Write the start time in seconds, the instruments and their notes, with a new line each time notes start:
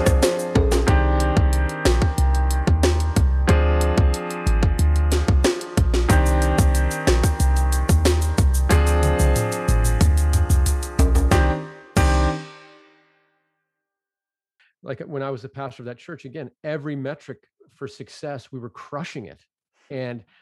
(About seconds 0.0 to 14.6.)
Already playing: grand piano F3 C4 D4 G#4, analog synth pad G#4 D5 F5 C6
0.06 808-style bass C2, kick, cross-stick, shaker
0.23 marimba C5, cross-stick, snare, closed hi-hat, shaker
0.39 shaker
0.55 808-style bass A#1, marimba G#4, kick, high timbale
0.72 snare, high timbale, shaker
0.87 808-style bass C2, grand piano D#3 C4 D4 G4, kick, closed hi-hat
1.20 closed hi-hat
1.37 808-style bass C2, kick
1.53 closed hi-hat
1.69 closed hi-hat
1.85 808-style bass A#1, cross-stick, snare, closed hi-hat
2.02 kick
2.18 808-style bass C2, closed hi-hat
2.35 closed hi-hat
2.51 closed hi-hat
2.67 808-style bass D#2, kick
2.83 cross-stick, snare, closed hi-hat
3.00 closed hi-hat
3.16 808-style bass C2, kick, closed hi-hat
3.48 808-style bass D2, grand piano F3 C4 D4 G#4, kick, closed hi-hat
3.81 closed hi-hat
3.98 808-style bass C2, kick
4.14 closed hi-hat
4.30 closed hi-hat
4.47 808-style bass G#1, closed hi-hat
4.63 kick
4.79 808-style bass D2, closed hi-hat
4.96 closed hi-hat
5.12 snare, closed hi-hat
5.28 808-style bass C2, kick
5.44 cross-stick, snare, closed hi-hat
5.61 closed hi-hat
5.77 808-style bass A#1, kick, closed hi-hat
5.94 snare
6.08 808-style bass C2, grand piano D#3 C4 D4 G4, kick, closed hi-hat, shaker
6.26 shaker
6.42 closed hi-hat, shaker
6.58 808-style bass C2, kick, shaker
6.75 closed hi-hat, shaker
6.91 closed hi-hat, shaker
7.07 808-style bass A#1, cross-stick, snare, closed hi-hat
7.24 kick, shaker
7.40 808-style bass C2, closed hi-hat, shaker
7.56 closed hi-hat, shaker
7.72 closed hi-hat, shaker
7.89 808-style bass D#2, kick, shaker
8.05 cross-stick, snare, closed hi-hat, shaker
8.22 closed hi-hat, shaker
8.38 808-style bass C2, kick, closed hi-hat, shaker
8.54 shaker
8.69 808-style bass D2, grand piano F3 C4 D4 G#4, kick, closed hi-hat, high tom, shaker
8.87 closed hi-hat, shaker
9.03 closed hi-hat, high tom, shaker
9.19 808-style bass C2, high tom, shaker
9.36 closed hi-hat, mid tom, shaker
9.52 closed hi-hat, shaker
9.68 808-style bass G#1, closed hi-hat, mid tom, shaker
9.85 mid tom, shaker
10.01 808-style bass D2, kick, closed hi-hat, mid tom, shaker
10.17 closed hi-hat, shaker
10.33 closed hi-hat, mid tom, shaker
10.50 808-style bass C2, mid tom, shaker
10.66 closed hi-hat, floor tom, shaker
10.83 closed hi-hat, shaker
10.99 808-style bass A#1, closed hi-hat, floor tom, high timbale, shaker
11.15 floor tom, high timbale, shaker
11.31 808-style bass C2, grand piano D#3 C4 D4 G4, kick, snare, shaker
11.97 808-style bass C2, grand piano D#3 C4 D4 G4, kick, crash, shaker